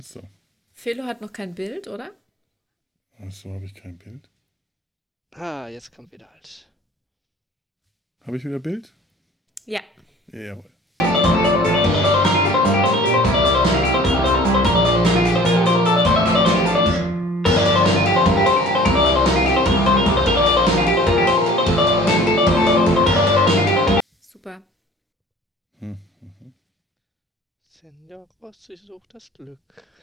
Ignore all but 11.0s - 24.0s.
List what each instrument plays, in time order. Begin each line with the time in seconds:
Already playing: clean electric guitar A2 F3 F4 A4, overdriven electric guitar A2 F3 A3 C4 F4
11.04 clean electric guitar D4 A4, closed hi-hat
11.15 clean electric guitar D5
11.24 picked electric bass A1, clean electric guitar A2 C5, kick, closed hi-hat
11.35 clean electric guitar A4
11.44 clean electric guitar A4 D5, closed hi-hat
11.55 clean electric guitar C5
11.64 picked electric bass A1, clean electric guitar F4 A4, closed hi-hat
11.74 clean electric guitar D5
11.84 picked electric bass G1, clean electric guitar G2 A#4, overdriven electric guitar G2 D3 G3 A#3 D4, kick, crash
11.95 clean electric guitar D5
12.03 clean electric guitar G3 D5, snare, closed hi-hat
12.14 clean electric guitar C5
12.23 clean electric guitar C4 A#4, snare, closed hi-hat
12.34 clean electric guitar D4 F4
12.45 clean electric guitar A#3 G4, closed hi-hat
12.54 clean electric guitar C5
12.64 clean electric guitar G2 A#4, picked electric bass G2, closed hi-hat
12.74 clean electric guitar G4
12.84 clean electric guitar A2 C5, snare, closed hi-hat
12.94 clean electric guitar A#4
13.04 clean electric guitar A#2 G4, closed hi-hat
13.14 clean electric guitar C5
13.24 picked electric bass C2, overdriven electric guitar C3 G3 A#3 E4, clean electric guitar C3 G3 A#3 E4 G4 A#4, kick, closed hi-hat
13.34 clean electric guitar D5
13.45 clean electric guitar G3 D5, snare, closed hi-hat
13.55 clean electric guitar C5
13.64 clean electric guitar E4 A#4, snare, closed hi-hat
13.74 clean electric guitar F4
13.83 clean electric guitar A#3 G4, closed hi-hat
13.94 clean electric guitar C5
14.04 picked electric bass C2, clean electric guitar G2 A#4, kick, closed hi-hat
14.14 clean electric guitar G4
14.24 clean electric guitar A4 C5, closed hi-hat
14.35 clean electric guitar A#4
14.45 picked electric bass C2, clean electric guitar E4 G4, closed hi-hat
14.54 clean electric guitar C5
14.64 picked electric bass A#1, clean electric guitar A#2 A#4, overdriven electric guitar A#2 D3 F3 A#3 D4, kick, closed hi-hat
14.75 clean electric guitar D5
14.85 clean electric guitar F3 D5, snare, closed hi-hat
14.95 clean electric guitar C5
15.04 clean electric guitar C4 A#4, snare, closed hi-hat
15.14 clean electric guitar D4 F4
15.25 clean electric guitar G4, snare, closed hi-hat
15.36 clean electric guitar C5
15.44 picked electric bass A#2, clean electric guitar F3 A#4, closed hi-hat
15.56 clean electric guitar G4
15.64 clean electric guitar G4 C5, snare, closed hi-hat
15.76 clean electric guitar A#4
15.85 clean electric guitar D4 A4, closed hi-hat
15.96 clean electric guitar D5
16.05 picked electric bass A1, overdriven electric guitar A2 F3 A3 C4 F4, clean electric guitar A2 C5, kick, closed hi-hat
16.16 clean electric guitar E5
16.25 clean electric guitar F3 E5, snare, closed hi-hat
16.35 clean electric guitar D5
16.45 clean electric guitar F4 C5, snare, closed hi-hat
16.55 clean electric guitar G4
16.65 clean electric guitar D4 A4, closed hi-hat
16.75 clean electric guitar D5
16.86 kick, crash
17.45 picked electric bass G1, overdriven electric guitar G2 D3 G3 A#3 D4, clean electric guitar A#4, kick, crash
17.56 clean electric guitar D5
17.66 clean electric guitar D5, ride
17.76 clean electric guitar C5
17.85 clean electric guitar A#4, snare, ride
17.96 clean electric guitar F4
18.06 clean electric guitar G4, ride
18.16 clean electric guitar C5
18.26 picked electric bass G2, clean electric guitar A#4, kick, snare, ride
18.37 clean electric guitar G4
18.46 clean electric guitar C5, snare, ride
18.56 clean electric guitar A#4
18.66 clean electric guitar G4, ride
18.75 clean electric guitar C5
18.85 picked electric bass C2, overdriven electric guitar C3 G3 A#3 E4, clean electric guitar A#4, kick, ride
18.95 clean electric guitar D5
19.05 clean electric guitar D5, snare, ride
19.16 clean electric guitar C5
19.25 clean electric guitar A#4, snare, ride
19.36 clean electric guitar F4
19.46 clean electric guitar G4, snare, ride
19.56 clean electric guitar C5
19.66 picked electric bass C2, clean electric guitar A#4, kick, ride
19.77 clean electric guitar G4
19.86 clean electric guitar C5, ride
19.97 clean electric guitar A#4
20.06 picked electric bass C2, clean electric guitar G4, kick, snare, ride
20.17 clean electric guitar C5
20.26 picked electric bass A#1, overdriven electric guitar A#2 D3 F3 A#3 F4, clean electric guitar A#4, kick, ride
20.37 clean electric guitar D5
20.46 clean electric guitar D5, ride
20.57 clean electric guitar C5
20.66 clean electric guitar A#4, snare, ride
20.77 clean electric guitar F4
20.86 clean electric guitar G4, ride
20.97 clean electric guitar C5
21.06 picked electric bass A#2, clean electric guitar A#4, kick, ride
21.18 clean electric guitar G4
21.27 clean electric guitar C5, snare, ride
21.38 clean electric guitar A#4
21.46 clean electric guitar G4, ride
21.58 clean electric guitar C5
21.66 picked electric bass A1, overdriven electric guitar A2 F3 A3 C4 F4, clean electric guitar A4, kick, ride
21.78 clean electric guitar D5
21.87 clean electric guitar D5, ride
21.98 clean electric guitar C5
22.07 clean electric guitar A4, snare, ride
22.17 clean electric guitar F4
22.27 clean electric guitar A4, ride
22.38 clean electric guitar D5
22.46 picked electric bass A1, clean electric guitar C5, kick, ride
22.57 clean electric guitar A4
22.66 clean electric guitar D5, snare, ride
22.77 clean electric guitar C5
22.86 picked electric bass A1, clean electric guitar A4, kick, snare, ride
22.96 clean electric guitar C5
23.06 picked electric bass G1, overdriven electric guitar G2 D3 G3 A#3 D4, clean electric guitar A#4, kick, crash
23.16 clean electric guitar D5
23.27 clean electric guitar D5, ride
23.37 clean electric guitar C5
23.47 clean electric guitar A#4, snare, ride
23.57 clean electric guitar F4
23.67 clean electric guitar G4, ride
23.77 clean electric guitar C5
23.87 picked electric bass G2, clean electric guitar A#4, kick, ride
23.97 clean electric guitar G4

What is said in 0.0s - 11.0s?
So. Felo hat noch kein Bild, oder? Ach So habe ich kein Bild. Ah, jetzt kommt wieder halt. Habe ich wieder Bild? Ja, Jawohl.